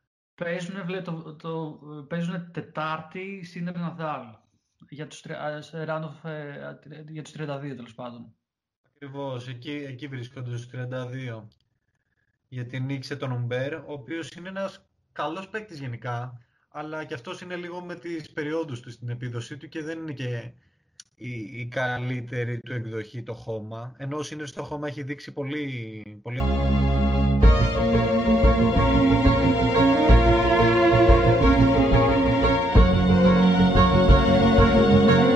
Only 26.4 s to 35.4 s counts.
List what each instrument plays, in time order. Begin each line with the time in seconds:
Already playing: cello section C#2, double bass section C#2, french horn section G#3, viola section F4, violin section G#4 C#5 F5
27.42 double bass section A#1, trombone section F2 A#3, cello section A#3, french horn section A#4 C#5, viola section A#4 C#5, violin section D#5 F5, taiko
27.60 double bass section A#1, viola section F4 A#4
27.76 double bass section A#1, viola section A#4, violin section C#5
27.92 double bass section A#1, viola section A#4 C#5
28.26 double bass section A#1, viola section A#4
28.43 double bass section A#1, viola section A#4 C#5, taiko
28.59 double bass section A#1, viola section F4 A#4
28.75 double bass section A#1, cello section C#4, violin section A#4, viola section A#4 C#5, taiko
28.92 double bass section A#1, viola section F4 A#4
29.09 double bass section A#1, viola section A#4, violin section A#4
29.25 double bass section A#1, viola section A#4 C#5, taiko
29.42 double bass section A#1, cello section C4, viola section F4 A#4
29.59 double bass section A#1, viola section A#4
29.75 double bass section A#1, cello section C#4, viola section A#4 C#5
29.93 cello section D#4
30.09 double bass section A#1, cello section F4, viola section A#4 C#5, taiko
30.26 double bass section A#1, viola section F4 A#4
30.42 double bass section A#1, viola section A#4
30.59 double bass section A#1, viola section A#4 C#5
30.77 violin section C#5
30.92 double bass section A#1, viola section A#4
31.08 double bass section A#1, viola section A#4 C#5, violin section C5, taiko
31.25 double bass section A#1, viola section F4 A#4
31.41 double bass section A#1, cello section C#4, viola section A#4 C#5, violin section A#4, taiko
31.58 double bass section A#1, viola section F4 A#4
31.75 double bass section A#1, violin section G#4, viola section A#4
31.92 double bass section A#1, viola section A#4 C#5, taiko
32.08 double bass section A#1, viola section F4 A#4, violin section A#4
32.25 double bass section A#1, viola section A#4
32.42 double bass section A#1, viola section A#4 C#5
32.75 double bass section F#1, trombone section F#2 A#3, cello section F#3, french horn section C#4 A#4, viola section A#4 C#5, violin section C#5 F#5, taiko
32.92 double bass section F#1, viola section F#4 A#4
33.09 double bass section F#1, viola section A#4, violin section C5
33.26 double bass section F#1, viola section A#4 C#5
33.42 violin section A#4
33.59 double bass section F#1, viola section A#4
33.75 double bass section F#1, viola section A#4 C#5, violin section C#5, taiko
33.92 double bass section F#1, viola section F#4 A#4
34.08 double bass section F#1, cello section A#3, viola section A#4 C#5, taiko
34.25 double bass section F#1, viola section F#4 A#4
34.42 double bass section F#1, viola section A#4
34.58 double bass section F#1, viola section A#4 C#5, taiko
34.75 double bass section F#1, cello section G#3, viola section F#4 A#4
34.91 double bass section F#1, viola section A#4
35.08 double bass section F#1, cello section A#3, viola section A#4 C#5
35.25 cello section C4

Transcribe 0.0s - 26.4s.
Παίζουν, το, το, παίζουν Τετάρτη Σίνερ Ναδάλ για τους, Ράνοφ, ε, για τους 32 τέλος πάντων. Ακριβώς, εκεί, εκεί βρίσκονται στους 32. Γιατί νίκησε τον Ουμπέρ, ο οποίος είναι ένας καλός παίκτης γενικά, αλλά και αυτός είναι λίγο με τις περιόδους του στην επίδοσή του και δεν είναι και η, η καλύτερη του εκδοχή το χώμα, ενώ είναι στο χώμα έχει δείξει πολύ, πολύ